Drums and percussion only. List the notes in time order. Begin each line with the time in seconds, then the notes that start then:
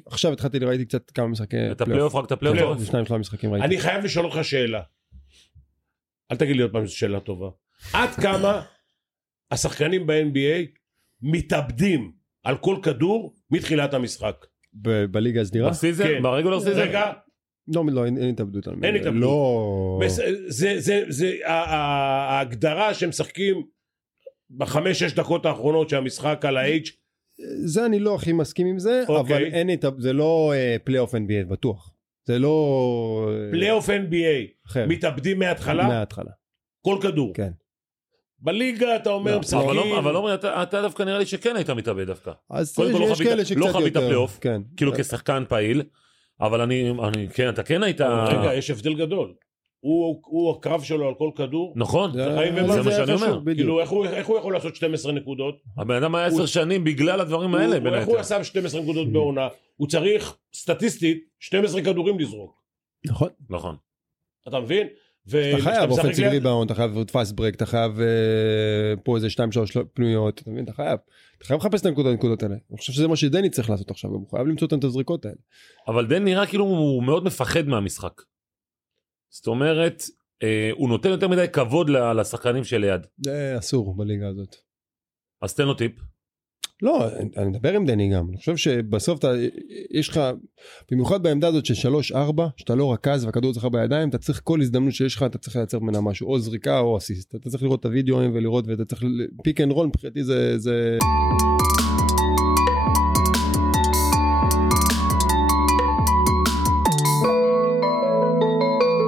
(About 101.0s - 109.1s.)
101.01 closed hi-hat
101.39 closed hi-hat
101.59 closed hi-hat
101.65 closed hi-hat
101.70 closed hi-hat
101.74 finger snap, closed hi-hat
101.79 snare
101.98 closed hi-hat
102.09 closed hi-hat
102.18 closed hi-hat
102.38 closed hi-hat
102.57 closed hi-hat
102.67 cross-stick
102.95 closed hi-hat
103.15 closed hi-hat
103.26 closed hi-hat
103.34 finger snap, snare, closed hi-hat
103.54 closed hi-hat
103.74 closed hi-hat
103.84 closed hi-hat
103.94 open hi-hat
104.13 closed hi-hat
104.51 closed hi-hat
104.71 closed hi-hat
104.76 closed hi-hat
104.81 closed hi-hat
104.86 finger snap, closed hi-hat
104.91 snare
105.10 closed hi-hat
105.20 closed hi-hat
105.29 closed hi-hat
105.49 closed hi-hat
105.68 closed hi-hat
105.79 cross-stick
106.07 closed hi-hat
106.27 closed hi-hat
106.46 finger snap, snare, closed hi-hat
106.65 closed hi-hat
106.85 closed hi-hat
106.92 closed hi-hat
106.98 closed hi-hat
107.05 open hi-hat